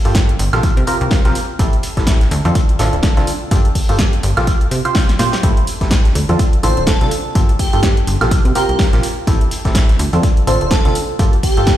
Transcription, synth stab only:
0.05 0.30 G2 medium
0.05 0.30 A#3 medium
0.05 0.30 F4 medium
0.05 0.30 G4 medium
0.05 0.30 A4 medium
0.53 0.62 C3 medium
0.53 0.62 A#3 medium
0.53 0.62 F4 medium
0.53 0.62 G4 medium
0.53 0.62 A4 medium
0.87 1.22 C3 medium
0.87 1.22 C4 medium
0.87 1.22 F4 medium
0.87 1.22 G4 medium
0.87 1.22 A#4 loud
1.25 1.40 C3 medium
1.25 1.40 C4 medium
1.25 1.40 F4 medium
1.25 1.40 G4 medium
1.25 1.40 A#4 medium
1.59 1.76 A2 medium
1.59 1.76 C4 medium
1.59 1.76 E4 medium
1.59 1.76 G4 medium
1.59 1.76 A4 medium
1.97 2.22 A2 medium
1.97 2.22 C4 medium
1.97 2.22 E4 medium
1.97 2.22 G4 medium
1.97 2.22 A4 medium
2.45 2.60 D3 medium
2.45 2.60 C4 medium
2.45 2.60 D4 medium
2.45 2.60 F4 medium
2.45 2.60 A4 loud
2.79 3.14 D3 medium
2.79 3.14 C4 medium
2.79 3.14 D4 medium
2.79 3.14 F4 medium
2.79 3.14 A4 loud
3.17 3.32 D3 medium
3.17 3.32 C4 medium
3.17 3.32 D4 medium
3.17 3.32 F4 medium
3.17 3.32 A4 medium
3.51 3.68 G2 medium
3.51 3.68 A#3 medium
3.51 3.68 F4 medium
3.51 3.68 G4 medium
3.51 3.68 A4 medium
3.89 4.14 G2 medium
3.89 4.14 A#3 medium
3.89 4.14 F4 medium
3.89 4.14 G4 medium
3.89 4.14 A4 medium
4.37 4.46 C3 medium
4.37 4.46 A#3 medium
4.37 4.46 F4 medium
4.37 4.46 G4 medium
4.37 4.46 A4 medium
4.85 5.10 C3 medium
4.85 5.10 C4 medium
4.85 5.10 F4 medium
4.85 5.10 G4 medium
4.85 5.10 C5 medium
5.19 5.36 A2 medium
5.19 5.36 C4 medium
5.19 5.36 F4 medium
5.19 5.36 G4 medium
5.19 5.36 C5 medium
5.43 5.60 A2 medium
5.43 5.60 C4 medium
5.43 5.60 E4 medium
5.43 5.60 G4 medium
5.43 5.60 A4 medium
5.81 6.06 A2 medium
5.81 6.06 C4 medium
5.81 6.06 E4 medium
5.81 6.06 G4 medium
5.81 6.06 A4 medium
6.29 6.44 D3 medium
6.29 6.44 C4 medium
6.29 6.44 D4 medium
6.29 6.44 F4 medium
6.29 6.44 A4 medium
6.63 6.98 D3 medium
6.63 6.98 C4 medium
6.63 6.98 D4 medium
6.63 6.98 F4 medium
6.63 6.98 A4 loud
7.01 7.16 D3 medium
7.01 7.16 C4 medium
7.01 7.16 D4 medium
7.01 7.16 F4 medium
7.01 7.16 A4 medium
7.35 7.52 G2 medium
7.35 7.52 A#3 medium
7.35 7.52 F4 medium
7.35 7.52 G4 medium
7.35 7.52 A4 medium
7.73 7.98 G2 medium
7.73 7.98 A#3 medium
7.73 7.98 F4 medium
7.73 7.98 G4 medium
7.73 7.98 A4 medium
8.21 8.30 C3 medium
8.21 8.30 A#3 medium
8.21 8.30 F4 medium
8.21 8.30 G4 medium
8.21 8.30 A4 medium
8.55 8.90 C3 medium
8.55 8.90 C4 medium
8.55 8.90 F4 medium
8.55 8.90 G4 medium
8.55 8.90 A#4 loud
8.93 9.08 C3 medium
8.93 9.08 C4 medium
8.93 9.08 F4 medium
8.93 9.08 G4 medium
8.93 9.08 A#4 medium
9.27 9.44 A2 medium
9.27 9.44 C4 medium
9.27 9.44 E4 medium
9.27 9.44 G4 medium
9.27 9.44 A4 medium
9.65 9.90 A2 medium
9.65 9.90 C4 medium
9.65 9.90 E4 medium
9.65 9.90 G4 medium
9.65 9.90 A4 medium
10.13 10.28 D3 medium
10.13 10.28 C4 medium
10.13 10.28 D4 medium
10.13 10.28 F4 medium
10.13 10.28 A4 medium
10.47 10.82 D3 medium
10.47 10.82 C4 medium
10.47 10.82 D4 medium
10.47 10.82 F4 medium
10.47 10.82 A4 loud
10.85 11.00 D3 medium
10.85 11.00 C4 medium
10.85 11.00 D4 medium
10.85 11.00 F4 medium
10.85 11.00 A4 medium
11.19 11.36 G2 medium
11.19 11.36 A#3 medium
11.19 11.36 F4 medium
11.19 11.36 G4 medium
11.19 11.36 A4 medium
11.57 11.77 G2 medium
11.57 11.77 A#3 medium
11.57 11.77 F4 medium
11.57 11.77 G4 medium
11.57 11.77 A4 medium

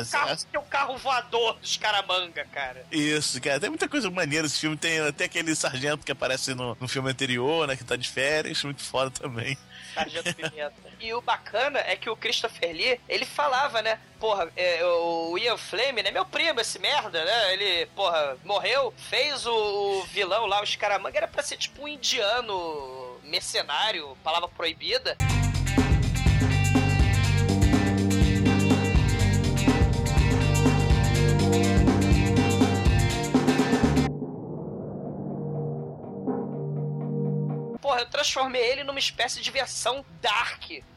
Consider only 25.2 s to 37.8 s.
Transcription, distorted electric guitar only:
25.29 25.42 A#3 medium
25.67 25.77 G3 loud
25.78 25.91 G3 medium
26.16 26.26 C4 medium
26.27 26.40 G3 medium
26.51 26.99 G4 medium
27.00 27.12 G3 loud
27.14 27.24 C4 medium
27.24 27.37 A#3 medium
27.62 27.72 G3 loud
27.73 27.86 G3 loud
28.11 28.21 C4 medium
28.22 28.35 G3 medium
28.46 28.94 G4 medium
28.95 29.08 G3 medium
29.09 29.19 C4 medium
29.20 29.33 A#3 medium
29.58 29.67 G3 loud
29.68 29.81 G3 loud
30.06 30.17 C4 medium
30.17 30.30 G3 medium
30.41 30.89 G4 medium
30.91 31.03 G3 loud
31.04 31.14 C4 medium
31.15 31.28 A#3 medium
31.53 31.63 G3 loud
31.64 31.77 G3 loud
32.02 32.12 C4 medium
32.13 32.26 G3 medium
32.37 32.85 G4 medium
32.86 32.98 G3 loud
32.99 33.10 C4 medium
33.10 33.23 A#3 medium
33.48 33.58 G3 loud
33.59 33.72 G3 loud
33.97 34.07 C4 medium

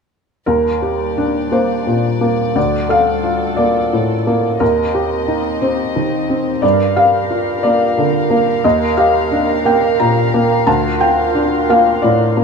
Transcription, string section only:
0.48 4.57 G3 soft
0.48 2.52 G4 soft
0.48 4.57 D5 soft
2.57 4.62 A4 soft
4.62 6.63 C4 soft
4.62 10.68 G4 soft
4.62 6.63 D#5 soft
6.62 12.44 A#4 soft
6.62 12.44 F5 soft
10.67 12.44 F4 soft

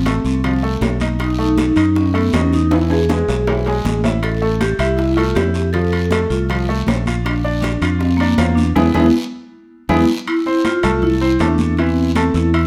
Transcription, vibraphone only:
0.00 0.21 C4 medium
0.26 0.61 C4 medium
1.22 1.30 D#4 medium
1.40 1.57 D#4 medium
1.96 2.05 C#4 medium
2.16 2.33 B3 medium
2.35 2.54 C#4 medium
2.54 2.73 D#4 medium
2.73 2.90 E4 medium
2.91 4.00 G#4 medium
4.23 4.62 A4 medium
4.61 5.00 G4 medium
4.97 5.17 E4 medium
5.16 5.36 F4 medium
5.36 5.75 G4 medium
5.73 6.32 A4 medium
6.30 6.66 F4 medium
7.25 7.60 D4 medium
7.61 7.97 D4 medium
7.99 8.20 C4 medium
8.17 8.57 A#3 medium
8.55 8.64 D4 medium
8.76 8.88 G#3 medium
8.76 8.88 B3 medium
8.76 8.88 E4 medium
8.94 9.07 G#3 medium
8.94 9.07 B3 medium
8.94 9.07 E4 medium
9.89 10.02 G#3 medium
9.89 10.02 B3 medium
9.89 10.02 E4 medium
10.28 10.67 E4 medium
10.66 11.04 F4 loud
11.03 11.42 E4 medium
11.41 11.76 D4 medium
11.79 12.37 C4 medium
12.35 12.67 E4 medium

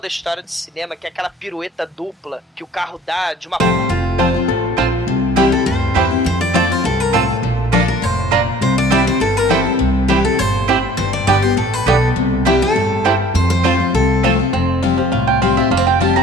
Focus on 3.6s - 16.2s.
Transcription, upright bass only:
3.60 3.75 C2 medium
3.89 4.35 F1 medium
4.48 4.73 A1 medium
4.78 5.03 A#1 medium
5.07 5.53 C2 medium
5.66 5.91 D2 medium
5.95 6.21 E2 medium
6.25 6.71 F2 medium
6.84 7.30 C2 medium
7.43 7.88 A#1 medium
8.02 8.48 F1 medium
8.61 9.07 C2 medium
9.20 9.66 G1 medium
9.80 10.26 C2 medium
10.40 10.85 G1 medium
10.98 11.21 G1 medium
11.27 11.53 G1 medium
11.57 11.82 A1 medium
11.86 12.11 B1 medium
12.16 12.62 C2 medium
12.75 13.21 G1 medium
13.34 13.80 F2 medium
13.93 14.39 C2 medium
14.53 14.99 F1 medium
15.12 15.58 C2 medium
15.71 16.17 F1 medium

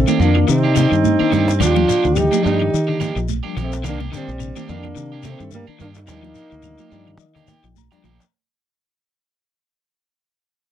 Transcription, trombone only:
0.00 0.21 C4 medium
0.22 0.47 D4 medium
0.49 1.56 D#4 loud
1.63 2.17 F4 loud
2.16 2.44 G4 loud
2.45 3.26 G4 medium
3.61 3.85 C4 medium
3.88 4.00 D4 medium
4.16 4.66 C4 medium
4.73 5.23 D4 loud
5.28 5.52 C4 medium
5.54 5.66 A#3 medium
5.83 5.89 D4 loud
5.97 7.73 D#4 loud

